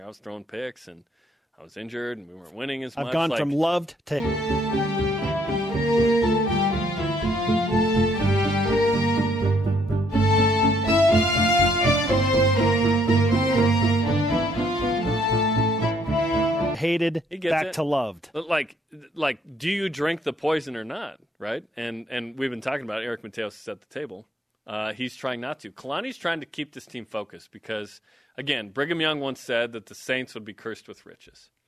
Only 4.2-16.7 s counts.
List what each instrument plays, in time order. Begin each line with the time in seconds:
4.23 double bass section D2, cello section A3, viola section C#4 G4, violin section A4 A5
4.48 double bass section D2, viola section C#4 G4
4.73 double bass section D2, cello section G3, viola section C#4 G4, violin section G4 G5
4.97 double bass section D2, viola section C#4 G4
5.22 double bass section D2, cello section E3, viola section C#4 G4, violin section E4 E5
5.47 double bass section D2, cello section G3, viola section C#4 G4, violin section G4 G5
5.72 double bass section D2, cello section A#3, viola section C#4 G4, violin section A#4 A#5
5.97 double bass section D2, viola section C#4 G4
6.22 double bass section D2, viola section A3 F4, cello section A3, violin section A4 A5
6.48 double bass section D2, cello section G3, viola section A3 F4, violin section G4 G5
6.72 double bass section D2, cello section F3, viola section A3 F4, violin section F4 F5
6.97 double bass section D2, cello section E3, viola section A3 F4, violin section E4 E5
7.22 double bass section F1, cello section F3, viola section A3 F4, violin section F4 F5
7.47 double bass section F1, viola section A3 F4
7.71 double bass section F1, cello section A3, viola section A3 F4, violin section A4 A5
7.96 double bass section F1, viola section A3 F4
8.19 double bass section G1, cello section G3, viola section G3 D4, violin section G4 G5
8.44 double bass section G1, viola section G3 D4
8.68 double bass section G1, viola section G3 D4, cello section A#3, violin section A#4 A#5
8.92 double bass section G1, viola section G3 D4
9.17 double bass section G1, viola section G3 D4
9.41 double bass section G1, viola section G3 D4
9.65 double bass section G1, viola section G3 D4
9.90 double bass section G1, viola section G3 D4
10.13 double bass section G1, cello section A3, viola section A3 C#4, violin section A4 A5
10.38 double bass section G1, viola section A3 C#4
10.62 double bass section G1, viola section A3 C#4
10.87 double bass section G1, viola section A3 C#4, cello section E4, violin section E5 E6
11.11 double bass section F1, viola section A3 D4, cello section F4, violin section F5 F6
11.36 double bass section F1, viola section A3 D4
11.60 double bass section F1, viola section A3 D4
11.84 double bass section F1, viola section A3 D4, cello section D4, violin section D5 D6
12.09 double bass section G1, viola section A#3 E4, cello section C4, violin section C5 C6
12.33 double bass section G1, viola section A#3 E4
12.58 double bass section G1, cello section A#3, viola section A#3 E4, violin section A#4 A#5
12.82 double bass section G1, viola section A#3 E4
13.07 double bass section G1, viola section A#3 E4, cello section A#3, violin section A#4 A#5
13.31 double bass section G1, viola section A#3 E4, cello section C4, violin section C5 C6
13.56 double bass section G1, cello section A#3, viola section A#3 E4, violin section A#4 A#5
13.81 double bass section G1, viola section A#3 E4
14.06 double bass section G#1, cello section D3, viola section B3 D4, violin section D4 D5
14.30 double bass section G#1, cello section E3, viola section B3 D4, violin section E4 E5
14.55 double bass section G#1, cello section F3, viola section B3 D4, violin section F4 F5
14.80 double bass section G#1, viola section B3 D4
15.04 double bass section A1, cello section A3, viola section D4 F4, violin section A4 A5
15.30 double bass section A1, viola section D4 F4
15.56 double bass section A1, viola section C#4 E4
15.81 double bass section A1, cello section E3, viola section C#4 E4, violin section E4 E5
16.07 double bass section D2, cello section E3, viola section A3 D4, violin section E4 E5
16.33 double bass section D2, viola section A3 D4
16.59 double bass section D2, cello section D3, viola section F3, violin section D4 D5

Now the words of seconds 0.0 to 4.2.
I was throwing picks and I was injured and we weren't winning as much." I've gone like, from loved to